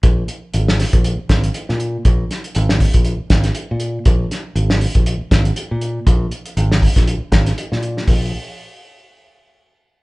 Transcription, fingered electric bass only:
X:1
M:4/4
L:1/16
Q:"Swing 16ths" 1/4=119
K:Ab
V:1 name="Fingered electric bass" clef=bass
B,,,2 z2 A,,,3 B,,,2 z A,,,2 z B,,3 | B,,,2 z2 A,,,3 B,,,2 z A,,,2 z B,,3 | B,,,2 z2 A,,,3 B,,,2 z A,,,2 z B,,3 | B,,,2 z2 A,,,3 B,,,2 z A,,,2 z B,,3 |
B,,,2 z12 z2 |]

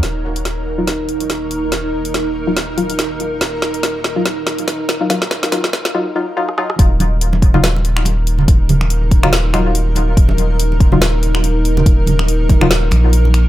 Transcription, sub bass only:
X:1
M:4/4
L:1/8
Q:"Swing 16ths" 1/4=142
K:Ebm
V:1 name="Sub bass" clef=bass
E,,,8 | E,,,8 | E,,,8 | E,,,4 z4 |
E,,,8 | E,,,8 | E,,,8 | E,,,4- E,,, B,,,3 |]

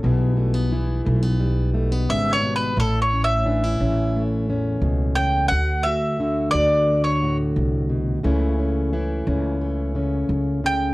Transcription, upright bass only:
X:1
M:4/4
L:1/8
Q:1/4=88
K:Amix
V:1 name="Upright bass" clef=bass
B,,,3 B,,,3 ^G,,,2 | A,,,3 A,,,3 C,,2 | D,,3 D,,3 =C,,2 | C,,3 C,,3 C,,2 |]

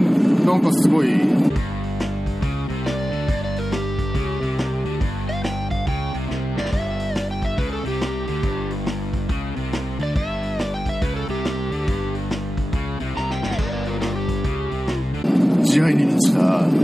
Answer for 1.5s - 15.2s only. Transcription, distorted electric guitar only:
X:1
M:4/4
L:1/8
Q:"Swing" 1/4=140
K:C
V:1 name="Distorted electric guitar" clef=bass
G,,4 ^C, =C,2 D, | G,,4 ^C, =C,2 D, | G,,4 ^C, =C, C, G,, | G,,4 ^C, =C,2 D, |
G,,4 ^C, =C,2 D, | G,,4 ^C, =C,2 D, | G,,4 ^C, =C, C, G,, | G,,4 ^C, =C,2 D, |]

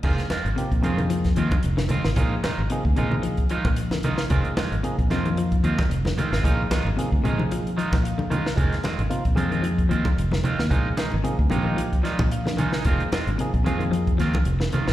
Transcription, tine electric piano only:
X:1
M:4/4
L:1/16
Q:"Swing 16ths" 1/4=112
K:Fdor
V:1 name="Tine electric piano"
[F,B,EA]2 z2 [F,B,EG]2 [F,B,EA]4 z6 | [F,B,EA]2 z2 [F,B,EA]2 [F,B,EA]4 z6 | [F,B,EA]2 z2 [F,B,EA]2 [F,B,EF]4 z6 | [F,B,EA]2 z2 [F,B,EA]2 [F,B,EA]4 e2 f2 b2 |
[F,B,EA]2 z2 [F,B,EF]2 [F,B,EA]4 z6 | [F,B,EA]2 z2 [F,B,EA]2 [F,B,EG]4 d e f2 a2 | [F,B,EA]2 z2 [F,B,EA]2 [F,B,EA]4 z6 |]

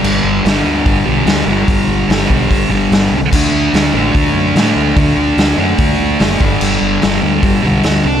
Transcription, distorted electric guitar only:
X:1
M:4/4
L:1/8
Q:1/4=146
K:G
V:1 name="Distorted electric guitar" clef=bass
[G,,D,G,]2 [G,,D,G,]3 [G,,D,G,]2 [G,,D,G,]- | [G,,D,G,]2 [G,,D,G,]3 [G,,D,G,]2 z | [D,A,D]3 [D,A,D]3 [D,A,D]2 | [D,A,D]3 [D,A,D]3 [D,A,D] [G,,D,G,]- |
[G,,D,G,]2 [G,,D,G,]3 [G,,D,G,]2 z |]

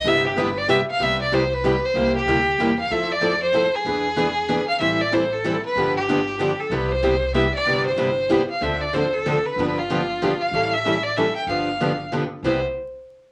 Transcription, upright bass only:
X:1
M:3/4
L:1/8
Q:"Swing" 1/4=189
K:C
V:1 name="Upright bass" clef=bass
G,,,6 | C,,6 | C,,2 D,,2 E,,2 | F,,6 |
E,,6 | A,,,6 | G,,,6 | C,,6 |
G,,,6 | D,,6 | G,,,6 | A,,,6 |
G,,,6 | C,, z4 z |]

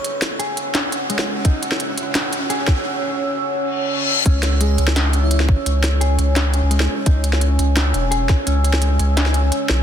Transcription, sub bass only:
X:1
M:4/4
L:1/16
Q:1/4=171
K:C#m
V:1 name="Sub bass" clef=bass
z16 | z16 | z16 | C,,6 C,,8 G,,, z |
C,,6 C,,4- C,, C,,3 z2 | C,,6 C,,4 E,,,4 z2 | C,,6 C,,6 z2 B,,,2 |]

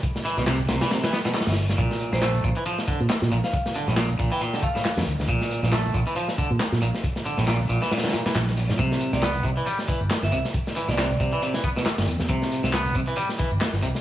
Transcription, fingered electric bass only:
X:1
M:4/4
L:1/16
Q:"Swing 16ths" 1/4=137
K:Cmix
V:1 name="Fingered electric bass" clef=bass
z3 C,,3 C,, z6 G,,,3 | B,,, z2 B,,,3 B,,, z4 B,, z B,, B,,, z | z3 B,,,3 B,,, z6 F,, D,, D,, | B,,, z2 B,,,3 B,,, z4 B,, z B,, B,,, z |
z3 B,,,3 B,,, z4 z B,,,3 B,, | C,, z2 C,,3 C,, z4 G,,, z G,,, C,, z | z3 C,,3 C,, z6 G,,, E,, E,, | C,, z2 C,,3 C,, z4 G,,, z G,,, C,, z |]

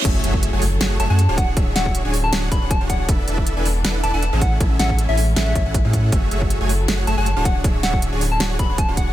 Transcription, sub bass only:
X:1
M:4/4
L:1/16
Q:"Swing 16ths" 1/4=158
K:F#m
V:1 name="Sub bass" clef=bass
F,,,2 F,,,3 F,,,3 F,,,2 F,,, F,,2 D,,,3 | D,,,2 D,,,3 D,,,3 D,,,2 D,,, D,,,2 D,,,3 | E,,,2 E,,,3 E,,,3 E,,,2 E,,, E,,,2 A,,,3 | A,,,2 A,,,3 A,,,3 A,,,2 A,,, A,,,2 A,,3 |
F,,,2 F,,,3 F,,,3 F,,,2 F,,, F,,,2 D,,,3 | D,,,2 D,,,3 D,,,3 D,,,2 D,,, D,,,2 D,,,3 |]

